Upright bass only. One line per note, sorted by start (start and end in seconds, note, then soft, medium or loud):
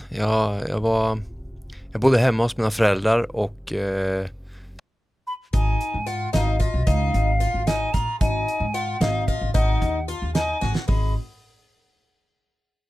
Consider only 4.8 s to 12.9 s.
5.54 5.74 G#1 medium
5.94 6.25 G#2 medium
6.34 6.64 G#1 medium
6.74 6.84 B1 medium
6.87 7.08 C#2 medium
7.14 7.45 G#1 medium
7.54 7.85 G#1 medium
7.94 8.04 A1 medium
8.21 8.42 G#1 medium
8.60 8.91 G#2 medium
9.01 9.31 G#1 medium
9.41 9.52 G#1 medium
9.55 9.75 G#1 medium
9.82 10.12 D#2 medium
10.22 10.52 D#2 medium
10.62 10.72 G#1 medium
10.89 11.14 G#1 medium